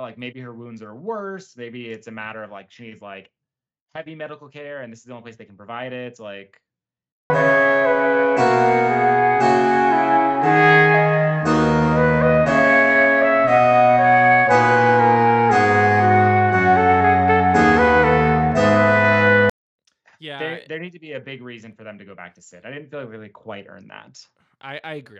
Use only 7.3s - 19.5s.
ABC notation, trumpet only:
X:1
M:3/4
L:1/16
Q:1/4=59
K:B
V:1 name="Trumpet"
c2 B2 A2 G2 F2 E2 | G3 z A2 B d c3 e | d2 c2 B2 A2 G2 F2 | [K:Bmix] F A G A G B A z B4 |]